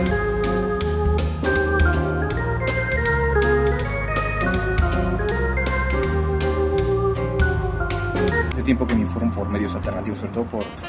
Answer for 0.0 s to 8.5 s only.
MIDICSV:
0, 0, Header, 1, 5, 480
1, 0, Start_track
1, 0, Key_signature, -4, "major"
1, 0, Tempo, 373134
1, 87, Time_signature, 4, 2, 24, 8
1, 10958, End_track
2, 0, Start_track
2, 0, Title_t, "Tonewheel organ"
2, 0, Program_c, 0, 16
2, 0, Note_on_c, 0, 72, 83
2, 130, Note_off_c, 0, 72, 0
2, 147, Note_on_c, 0, 68, 78
2, 1507, Note_off_c, 0, 68, 0
2, 1880, Note_on_c, 0, 67, 85
2, 2308, Note_off_c, 0, 67, 0
2, 2387, Note_on_c, 0, 65, 88
2, 2847, Note_off_c, 0, 65, 0
2, 2857, Note_on_c, 0, 68, 80
2, 2988, Note_off_c, 0, 68, 0
2, 3049, Note_on_c, 0, 70, 82
2, 3301, Note_off_c, 0, 70, 0
2, 3349, Note_on_c, 0, 72, 105
2, 3808, Note_off_c, 0, 72, 0
2, 3827, Note_on_c, 0, 70, 107
2, 4287, Note_off_c, 0, 70, 0
2, 4315, Note_on_c, 0, 68, 107
2, 4771, Note_off_c, 0, 68, 0
2, 4780, Note_on_c, 0, 71, 82
2, 4910, Note_off_c, 0, 71, 0
2, 4951, Note_on_c, 0, 73, 82
2, 5212, Note_off_c, 0, 73, 0
2, 5248, Note_on_c, 0, 75, 112
2, 5718, Note_off_c, 0, 75, 0
2, 5742, Note_on_c, 0, 66, 91
2, 6160, Note_off_c, 0, 66, 0
2, 6201, Note_on_c, 0, 65, 85
2, 6629, Note_off_c, 0, 65, 0
2, 6677, Note_on_c, 0, 68, 81
2, 6833, Note_off_c, 0, 68, 0
2, 6839, Note_on_c, 0, 70, 84
2, 7114, Note_off_c, 0, 70, 0
2, 7164, Note_on_c, 0, 72, 90
2, 7635, Note_on_c, 0, 67, 78
2, 7636, Note_off_c, 0, 72, 0
2, 9175, Note_off_c, 0, 67, 0
2, 9540, Note_on_c, 0, 66, 86
2, 9977, Note_off_c, 0, 66, 0
2, 10036, Note_on_c, 0, 65, 83
2, 10511, Note_off_c, 0, 65, 0
2, 10533, Note_on_c, 0, 68, 83
2, 10666, Note_off_c, 0, 68, 0
2, 10698, Note_on_c, 0, 70, 90
2, 10827, Note_off_c, 0, 70, 0
2, 10958, End_track
3, 0, Start_track
3, 0, Title_t, "Hollow-body jazz guitar"
3, 0, Program_c, 1, 26
3, 586, Note_on_c, 1, 54, 48
3, 590, Note_on_c, 1, 60, 54
3, 597, Note_on_c, 1, 65, 53
3, 857, Note_off_c, 1, 54, 0
3, 859, Note_off_c, 1, 60, 0
3, 862, Note_off_c, 1, 65, 0
3, 1853, Note_on_c, 1, 51, 68
3, 1853, Note_on_c, 1, 61, 64
3, 1861, Note_on_c, 1, 67, 65
3, 1869, Note_on_c, 1, 72, 72
3, 2462, Note_off_c, 1, 51, 0
3, 2462, Note_off_c, 1, 61, 0
3, 2466, Note_off_c, 1, 67, 0
3, 2470, Note_off_c, 1, 72, 0
3, 2492, Note_on_c, 1, 51, 54
3, 2497, Note_on_c, 1, 61, 60
3, 2506, Note_on_c, 1, 67, 51
3, 2507, Note_on_c, 1, 72, 57
3, 2770, Note_off_c, 1, 51, 0
3, 2773, Note_off_c, 1, 61, 0
3, 2777, Note_off_c, 1, 67, 0
3, 2778, Note_off_c, 1, 72, 0
3, 4415, Note_on_c, 1, 59, 51
3, 4426, Note_on_c, 1, 65, 59
3, 4435, Note_on_c, 1, 70, 60
3, 4692, Note_off_c, 1, 59, 0
3, 4697, Note_off_c, 1, 65, 0
3, 4702, Note_off_c, 1, 70, 0
3, 5680, Note_on_c, 1, 54, 61
3, 5694, Note_on_c, 1, 60, 61
3, 5694, Note_on_c, 1, 65, 70
3, 5833, Note_off_c, 1, 54, 0
3, 5840, Note_off_c, 1, 60, 0
3, 5840, Note_off_c, 1, 65, 0
3, 6341, Note_on_c, 1, 54, 53
3, 6348, Note_on_c, 1, 60, 58
3, 6353, Note_on_c, 1, 65, 63
3, 6615, Note_off_c, 1, 54, 0
3, 6619, Note_off_c, 1, 60, 0
3, 6621, Note_off_c, 1, 65, 0
3, 7619, Note_on_c, 1, 51, 55
3, 7621, Note_on_c, 1, 61, 57
3, 7627, Note_on_c, 1, 67, 64
3, 7629, Note_on_c, 1, 72, 60
3, 7763, Note_off_c, 1, 51, 0
3, 7764, Note_off_c, 1, 61, 0
3, 7767, Note_off_c, 1, 67, 0
3, 7768, Note_off_c, 1, 72, 0
3, 8254, Note_on_c, 1, 51, 52
3, 8258, Note_on_c, 1, 61, 56
3, 8266, Note_on_c, 1, 67, 58
3, 8269, Note_on_c, 1, 72, 60
3, 8980, Note_off_c, 1, 51, 0
3, 8982, Note_off_c, 1, 61, 0
3, 8986, Note_off_c, 1, 67, 0
3, 8987, Note_off_c, 1, 72, 0
3, 9213, Note_on_c, 1, 51, 63
3, 9217, Note_on_c, 1, 61, 65
3, 9220, Note_on_c, 1, 67, 59
3, 9226, Note_on_c, 1, 72, 64
3, 9491, Note_off_c, 1, 51, 0
3, 9493, Note_off_c, 1, 61, 0
3, 9494, Note_off_c, 1, 67, 0
3, 9497, Note_off_c, 1, 72, 0
3, 10481, Note_on_c, 1, 54, 54
3, 10484, Note_on_c, 1, 60, 56
3, 10494, Note_on_c, 1, 65, 59
3, 10633, Note_off_c, 1, 54, 0
3, 10634, Note_off_c, 1, 60, 0
3, 10639, Note_off_c, 1, 65, 0
3, 10958, End_track
4, 0, Start_track
4, 0, Title_t, "Tonewheel organ"
4, 0, Program_c, 2, 16
4, 86, Note_on_c, 2, 32, 76
4, 827, Note_off_c, 2, 32, 0
4, 881, Note_on_c, 2, 32, 37
4, 966, Note_off_c, 2, 32, 0
4, 1046, Note_on_c, 2, 39, 77
4, 1960, Note_off_c, 2, 39, 0
4, 2010, Note_on_c, 2, 39, 78
4, 2922, Note_off_c, 2, 39, 0
4, 2969, Note_on_c, 2, 34, 76
4, 3708, Note_off_c, 2, 34, 0
4, 3754, Note_on_c, 2, 38, 61
4, 3915, Note_off_c, 2, 38, 0
4, 3927, Note_on_c, 2, 37, 83
4, 4840, Note_off_c, 2, 37, 0
4, 4887, Note_on_c, 2, 32, 82
4, 5801, Note_off_c, 2, 32, 0
4, 5843, Note_on_c, 2, 32, 85
4, 6759, Note_off_c, 2, 32, 0
4, 6809, Note_on_c, 2, 36, 75
4, 7721, Note_off_c, 2, 36, 0
4, 7762, Note_on_c, 2, 39, 85
4, 8678, Note_off_c, 2, 39, 0
4, 8725, Note_on_c, 2, 34, 74
4, 9174, Note_off_c, 2, 34, 0
4, 9203, Note_on_c, 2, 34, 70
4, 9653, Note_off_c, 2, 34, 0
4, 9684, Note_on_c, 2, 32, 86
4, 10132, Note_off_c, 2, 32, 0
4, 10165, Note_on_c, 2, 31, 73
4, 10613, Note_off_c, 2, 31, 0
4, 10647, Note_on_c, 2, 39, 78
4, 10958, Note_off_c, 2, 39, 0
4, 10958, End_track
5, 0, Start_track
5, 0, Title_t, "Drums"
5, 76, Note_on_c, 9, 51, 51
5, 87, Note_on_c, 9, 36, 29
5, 204, Note_off_c, 9, 51, 0
5, 215, Note_off_c, 9, 36, 0
5, 559, Note_on_c, 9, 44, 54
5, 559, Note_on_c, 9, 51, 65
5, 688, Note_off_c, 9, 44, 0
5, 688, Note_off_c, 9, 51, 0
5, 1036, Note_on_c, 9, 51, 57
5, 1047, Note_on_c, 9, 36, 28
5, 1165, Note_off_c, 9, 51, 0
5, 1176, Note_off_c, 9, 36, 0
5, 1357, Note_on_c, 9, 36, 59
5, 1485, Note_off_c, 9, 36, 0
5, 1519, Note_on_c, 9, 44, 53
5, 1519, Note_on_c, 9, 51, 55
5, 1525, Note_on_c, 9, 37, 51
5, 1647, Note_off_c, 9, 44, 0
5, 1647, Note_off_c, 9, 51, 0
5, 1654, Note_off_c, 9, 37, 0
5, 1838, Note_on_c, 9, 38, 35
5, 1967, Note_off_c, 9, 38, 0
5, 1999, Note_on_c, 9, 51, 51
5, 2008, Note_on_c, 9, 36, 30
5, 2127, Note_off_c, 9, 51, 0
5, 2137, Note_off_c, 9, 36, 0
5, 2306, Note_on_c, 9, 51, 62
5, 2318, Note_on_c, 9, 36, 75
5, 2435, Note_off_c, 9, 51, 0
5, 2446, Note_off_c, 9, 36, 0
5, 2473, Note_on_c, 9, 44, 54
5, 2602, Note_off_c, 9, 44, 0
5, 2961, Note_on_c, 9, 51, 47
5, 2968, Note_on_c, 9, 36, 30
5, 3090, Note_off_c, 9, 51, 0
5, 3096, Note_off_c, 9, 36, 0
5, 3438, Note_on_c, 9, 44, 56
5, 3438, Note_on_c, 9, 51, 57
5, 3444, Note_on_c, 9, 37, 53
5, 3566, Note_off_c, 9, 44, 0
5, 3566, Note_off_c, 9, 51, 0
5, 3573, Note_off_c, 9, 37, 0
5, 3749, Note_on_c, 9, 51, 42
5, 3877, Note_off_c, 9, 51, 0
5, 3926, Note_on_c, 9, 51, 54
5, 3928, Note_on_c, 9, 36, 31
5, 4055, Note_off_c, 9, 51, 0
5, 4057, Note_off_c, 9, 36, 0
5, 4398, Note_on_c, 9, 44, 55
5, 4398, Note_on_c, 9, 51, 62
5, 4527, Note_off_c, 9, 44, 0
5, 4527, Note_off_c, 9, 51, 0
5, 4714, Note_on_c, 9, 51, 43
5, 4843, Note_off_c, 9, 51, 0
5, 4876, Note_on_c, 9, 51, 50
5, 4887, Note_on_c, 9, 36, 28
5, 5005, Note_off_c, 9, 51, 0
5, 5015, Note_off_c, 9, 36, 0
5, 5351, Note_on_c, 9, 44, 41
5, 5351, Note_on_c, 9, 51, 59
5, 5357, Note_on_c, 9, 37, 54
5, 5479, Note_off_c, 9, 44, 0
5, 5479, Note_off_c, 9, 51, 0
5, 5486, Note_off_c, 9, 37, 0
5, 5669, Note_on_c, 9, 51, 44
5, 5797, Note_off_c, 9, 51, 0
5, 5837, Note_on_c, 9, 51, 51
5, 5847, Note_on_c, 9, 36, 30
5, 5965, Note_off_c, 9, 51, 0
5, 5975, Note_off_c, 9, 36, 0
5, 6147, Note_on_c, 9, 51, 69
5, 6157, Note_on_c, 9, 36, 78
5, 6276, Note_off_c, 9, 51, 0
5, 6285, Note_off_c, 9, 36, 0
5, 6319, Note_on_c, 9, 44, 63
5, 6448, Note_off_c, 9, 44, 0
5, 6798, Note_on_c, 9, 51, 48
5, 6808, Note_on_c, 9, 36, 30
5, 6927, Note_off_c, 9, 51, 0
5, 6937, Note_off_c, 9, 36, 0
5, 7282, Note_on_c, 9, 44, 49
5, 7282, Note_on_c, 9, 51, 55
5, 7289, Note_on_c, 9, 37, 54
5, 7411, Note_off_c, 9, 44, 0
5, 7411, Note_off_c, 9, 51, 0
5, 7417, Note_off_c, 9, 37, 0
5, 7589, Note_on_c, 9, 51, 41
5, 7718, Note_off_c, 9, 51, 0
5, 7756, Note_on_c, 9, 51, 55
5, 7764, Note_on_c, 9, 36, 30
5, 7884, Note_off_c, 9, 51, 0
5, 7893, Note_off_c, 9, 36, 0
5, 8237, Note_on_c, 9, 44, 54
5, 8237, Note_on_c, 9, 51, 63
5, 8366, Note_off_c, 9, 44, 0
5, 8366, Note_off_c, 9, 51, 0
5, 8722, Note_on_c, 9, 51, 53
5, 8726, Note_on_c, 9, 36, 30
5, 8851, Note_off_c, 9, 51, 0
5, 8855, Note_off_c, 9, 36, 0
5, 9193, Note_on_c, 9, 44, 46
5, 9322, Note_off_c, 9, 44, 0
5, 9510, Note_on_c, 9, 51, 62
5, 9516, Note_on_c, 9, 36, 75
5, 9639, Note_off_c, 9, 51, 0
5, 9645, Note_off_c, 9, 36, 0
5, 10165, Note_on_c, 9, 44, 52
5, 10165, Note_on_c, 9, 51, 64
5, 10293, Note_off_c, 9, 44, 0
5, 10293, Note_off_c, 9, 51, 0
5, 10481, Note_on_c, 9, 38, 35
5, 10610, Note_off_c, 9, 38, 0
5, 10646, Note_on_c, 9, 51, 60
5, 10650, Note_on_c, 9, 36, 31
5, 10775, Note_off_c, 9, 51, 0
5, 10779, Note_off_c, 9, 36, 0
5, 10958, End_track
0, 0, End_of_file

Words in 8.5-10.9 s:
Hace tiempo que me informo por medios alternativos, sobre todo por,